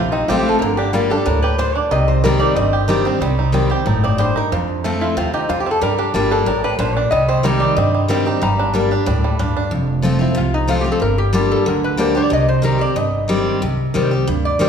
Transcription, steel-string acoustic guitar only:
0.00 0.58 C3 medium
0.28 0.59 F3 medium
0.28 0.60 A3 medium
0.28 0.60 C4 loud
0.28 0.61 F4 loud
0.62 1.23 G2 medium
0.93 1.10 G3 medium
0.93 1.10 A#3 medium
0.93 1.10 D4 medium
0.93 1.09 G4 loud
1.10 1.26 D4 soft
1.10 1.25 G4 medium
1.26 1.57 A2 medium
1.59 1.90 A#2 medium
1.91 2.53 C3 medium
2.24 2.55 D#3 medium
2.24 2.55 G3 medium
2.24 2.55 C4 loud
2.24 2.56 G4 loud
2.56 3.18 G2 medium
2.88 3.04 D#3 medium
2.88 3.05 G3 medium
2.88 3.05 C4 loud
2.88 3.04 G4 medium
3.05 3.21 C4 medium
3.05 3.20 G4 medium
3.22 3.83 C3 medium
3.52 3.69 D#3 medium
3.52 3.69 G3 medium
3.52 3.70 C4 medium
3.52 3.68 G4 medium
3.70 3.86 C4 soft
3.70 3.85 G4 medium
3.86 4.17 A2 medium
4.18 4.49 G2 loud
4.52 5.14 F2 medium
4.84 5.15 F3 medium
4.84 5.15 A3 medium
4.84 5.16 C4 medium
4.84 5.16 F4 medium
5.17 5.78 C3 medium
5.50 5.80 F2 medium
5.81 6.43 G2 medium
6.14 6.45 G3 medium
6.14 6.45 A#3 medium
6.14 6.46 D4 medium
6.14 6.46 G4 loud
6.46 6.77 A2 medium
6.79 7.10 A#2 medium
7.12 7.74 C3 medium
7.43 7.75 D#3 medium
7.43 7.75 G3 medium
7.43 7.75 C4 medium
7.43 7.76 G4 loud
7.77 8.38 G2 medium
8.08 8.25 D#3 loud
8.08 8.25 G3 medium
8.08 8.26 C4 loud
8.08 8.25 G4 loud
8.26 8.42 C4 medium
8.26 8.41 G4 medium
8.42 9.03 G2 medium
8.73 8.90 G3 medium
8.73 8.90 A#3 medium
8.73 8.91 D4 medium
8.73 8.90 G4 medium
8.91 9.07 D4 soft
8.91 9.06 G4 medium
9.06 9.37 A2 medium
9.39 9.70 G2 medium
9.71 10.33 F2 medium
10.02 10.19 F3 medium
10.02 10.20 A3 medium
10.02 10.20 C4 medium
10.02 10.18 F4 loud
10.19 10.36 C4 soft
10.19 10.35 F4 medium
10.35 10.98 C3 medium
10.68 10.84 F3 medium
10.68 10.85 A3 medium
10.68 10.85 C4 loud
10.68 10.83 F4 loud
10.84 11.01 C4 medium
10.84 11.00 F4 medium
11.00 11.63 G2 medium
11.33 11.64 G3 medium
11.33 11.65 A#3 medium
11.33 11.65 D4 loud
11.33 11.65 G4 loud
11.66 12.28 D3 medium
11.97 12.14 G3 medium
11.97 12.15 A#3 loud
11.97 12.15 D4 loud
11.97 12.14 G4 loud
12.15 12.31 D4 medium
12.15 12.30 G4 medium
12.30 12.93 C3 medium
12.62 12.79 D#3 medium
12.62 12.80 G3 medium
12.62 12.80 C4 medium
12.62 12.78 G4 loud
12.79 12.96 C4 soft
12.79 12.95 G4 medium
12.96 13.58 G2 medium
13.28 13.60 D#3 medium
13.28 13.60 G3 loud
13.28 13.60 C4 loud
13.28 13.60 G4 medium
13.62 14.24 C3 medium
13.94 14.10 D#3 medium
13.94 14.11 G3 medium
13.94 14.11 C4 medium
13.94 14.10 G4 loud
14.11 14.27 C4 soft
14.11 14.26 G4 medium
14.27 14.69 G2 medium
14.59 14.69 D#3 medium
14.59 14.69 G3 medium
14.59 14.69 C4 loud
14.59 14.69 G4 loud

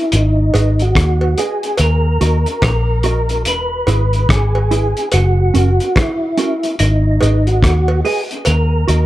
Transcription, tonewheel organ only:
0.00 0.16 E4 medium
0.14 0.83 D#4 medium
0.82 1.40 F#4 medium
1.39 1.77 G#4 medium
1.81 2.63 A#4 medium
2.64 3.43 A#4 medium
3.48 4.32 B4 loud
4.30 5.09 G#4 medium
5.13 5.99 F#4 medium
5.96 6.75 E4 medium
6.80 7.49 D#4 medium
7.47 8.00 F#4 medium
8.05 8.24 G#4 medium
8.47 9.06 A#4 medium

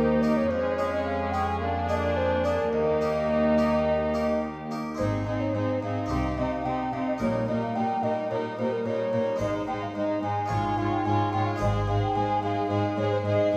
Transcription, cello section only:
0.00 0.51 D#2 soft
0.50 2.69 F2 medium
2.73 4.74 D#2 medium
4.99 5.07 G#2 soft
5.27 5.35 G#2 soft
5.54 5.62 G#2 soft
5.82 5.90 G#2 soft
6.10 6.18 C3 soft
6.37 6.45 C3 soft
6.65 6.73 C3 soft
6.92 7.00 C3 soft
7.20 7.28 A#2 soft
7.48 7.56 A#2 soft
7.75 7.83 A#2 soft
8.03 8.11 A#2 soft
8.30 8.38 A#2 soft
8.58 8.66 A#2 soft
8.86 8.94 A#2 soft
9.13 9.21 A#2 soft
9.40 9.48 G#2 soft
9.68 9.76 G#2 soft
9.95 10.03 G#2 soft
10.23 10.31 G#2 soft
10.51 10.59 G#2 soft
10.78 10.86 G#2 soft
11.06 11.14 G#2 soft
11.34 11.42 G#2 soft
11.61 11.69 G#2 soft
11.88 11.96 G#2 soft
12.16 12.24 G#2 soft
12.43 12.51 G#2 soft
12.70 12.78 G#2 soft
12.98 13.06 G#2 soft
13.25 13.33 G#2 soft
13.52 13.56 G#2 soft

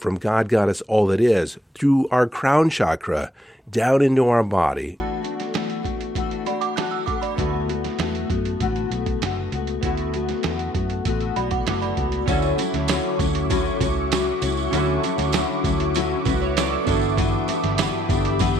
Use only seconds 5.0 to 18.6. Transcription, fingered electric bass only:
7.38 7.87 D2 medium
7.99 8.23 E2 medium
8.30 8.54 F#2 medium
8.60 8.85 A1 medium
8.91 9.15 B1 medium
9.22 9.46 F#1 medium
9.52 9.77 C#2 medium
9.83 10.32 D2 medium
10.44 10.69 E2 medium
10.75 10.99 F#2 medium
11.05 11.30 A1 medium
11.36 11.61 B1 medium
11.67 11.91 F#1 medium
11.97 12.22 C#2 medium
12.28 12.52 D2 medium
12.74 12.98 D2 medium
13.19 13.68 D2 loud
13.81 14.30 C#2 medium
14.42 14.67 C#2 medium
14.72 14.97 D2 loud
15.18 15.43 D2 loud
15.64 16.13 D2 loud
16.26 16.75 C#2 loud
16.87 17.36 G1 loud
17.64 17.88 G1 medium
18.09 18.58 G1 loud

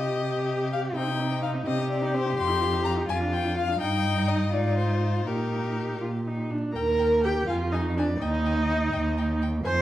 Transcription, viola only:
0.00 0.21 G4 soft
0.25 0.94 G4 soft
0.95 1.09 C4 soft
1.07 1.21 D#4 soft
1.19 1.33 C4 soft
1.31 1.42 D#4 soft
1.43 1.56 C4 soft
1.54 1.68 D#4 soft
1.67 1.80 C4 soft
1.78 1.90 D#4 soft
1.90 2.04 C4 soft
2.02 2.16 D#4 soft
2.14 2.27 C4 soft
2.26 2.36 D#4 soft
2.37 2.51 F4 medium
2.49 2.63 D#4 soft
2.62 2.75 F4 soft
2.73 2.84 D#4 soft
2.85 2.98 F4 soft
2.96 3.08 D#4 soft
3.09 3.22 F4 soft
3.21 3.34 D4 soft
3.33 3.46 F4 medium
3.45 3.56 D4 soft
3.57 3.70 F4 soft
3.68 3.80 D4 soft
3.81 4.49 D#4 medium
4.53 5.25 D#4 medium
5.27 6.00 D#4 soft
6.01 6.09 F4 soft
6.26 6.52 D#4 soft
6.51 6.74 D4 soft
6.75 7.26 A#4 medium
7.25 7.48 G4 medium
7.48 7.74 F4 medium
7.73 7.96 D#4 medium
7.97 8.05 D4 medium
8.20 9.38 D#4 medium
9.65 9.81 C5 medium

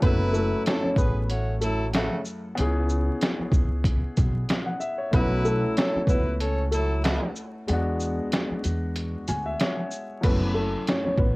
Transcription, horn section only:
0.03 0.63 F#3 loud
0.03 0.63 E4 loud
0.03 0.63 B4 loud
0.66 0.92 F#3 medium
0.66 0.92 E4 medium
0.66 0.92 A4 medium
0.97 1.23 B3 medium
0.97 1.23 G#4 medium
0.97 1.23 B4 medium
1.30 1.56 A3 medium
1.30 1.56 F#4 medium
1.30 1.56 C#5 medium
1.61 1.87 F#3 medium
1.61 1.87 E4 medium
1.61 1.87 A4 loud
1.94 2.19 C#3 loud
1.94 2.19 A3 loud
1.94 2.19 F#4 loud
5.14 5.73 F#3 loud
5.14 5.73 E4 loud
5.14 5.73 B4 loud
5.76 6.02 F#3 medium
5.76 6.02 E4 medium
5.76 6.02 A4 loud
6.08 6.34 F#3 medium
6.08 6.34 E4 medium
6.08 6.34 B4 medium
6.40 6.66 C#4 medium
6.40 6.66 A4 medium
6.40 6.66 C#5 medium
6.73 6.98 F#3 medium
6.73 6.98 E4 loud
6.73 6.98 A4 loud
7.04 7.30 B2 loud
7.04 7.30 A3 loud
7.04 7.30 F#4 loud

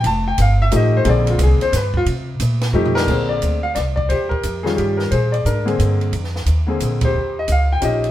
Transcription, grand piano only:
0.06 0.26 A5 loud
0.28 0.38 G5 medium
0.42 0.60 F5 medium
0.62 0.72 E5 loud
0.71 1.05 F3 medium
0.71 1.05 A3 medium
0.71 1.05 D#4 medium
0.71 1.06 G4 medium
0.76 0.95 D#5 medium
0.97 1.07 C5 medium
1.04 1.72 D3 medium
1.04 1.72 A#3 medium
1.04 1.73 C4 medium
1.04 1.42 G#4 medium
1.09 1.28 D5 medium
1.30 1.40 F4 medium
1.43 1.62 G#4 medium
1.62 1.73 C5 loud
1.76 1.95 B4 medium
1.97 2.04 F4 medium
2.74 3.08 F3 medium
2.74 3.08 A3 medium
2.74 3.08 D#4 medium
2.74 3.08 G4 medium
2.95 3.40 D4 medium
2.95 3.27 A#4 loud
3.08 3.59 D3 medium
3.08 3.59 A#3 soft
3.08 3.59 C4 soft
3.08 3.59 G#4 medium
3.29 3.61 D5 medium
3.63 3.75 F5 medium
3.75 3.80 D5 medium
3.96 4.09 D5 medium
4.09 4.62 G4 medium
4.09 4.29 C5 medium
4.29 4.65 A#4 medium
4.63 5.08 D#3 medium
4.63 5.08 G3 medium
4.63 5.09 C#4 medium
4.63 5.09 F4 medium
4.63 4.75 G#4 medium
4.76 4.99 G4 medium
4.97 5.09 A#4 medium
5.11 5.64 G#4 medium
5.11 5.33 C5 medium
5.32 5.44 D5 medium
5.46 6.43 D4 soft
5.46 6.43 A#4 medium
5.65 6.10 D3 medium
5.65 6.10 A#3 medium
5.65 6.10 C4 medium
5.65 6.11 G#4 medium
6.67 7.11 D3 medium
6.67 7.12 A#3 soft
6.67 7.12 C4 soft
6.67 7.12 G#4 medium
7.04 7.46 G4 medium
7.04 7.35 C5 medium
7.39 7.49 D#5 medium
7.52 7.70 F5 medium
7.72 7.84 G5 medium
7.81 8.11 F3 medium
7.81 8.11 C#4 soft
7.81 8.11 D#4 soft
7.81 8.11 G4 medium
7.81 8.11 D#5 medium

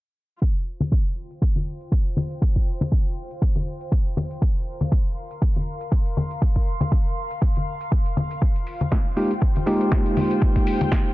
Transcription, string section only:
0.42 6.03 F4 medium
0.57 5.06 C5 medium
0.95 5.23 G5 medium
4.42 9.19 A#4 medium
4.64 9.39 F5 medium
5.12 9.59 C6 medium
8.42 11.14 F4 medium
8.57 11.14 C5 medium
9.36 11.14 G5 medium

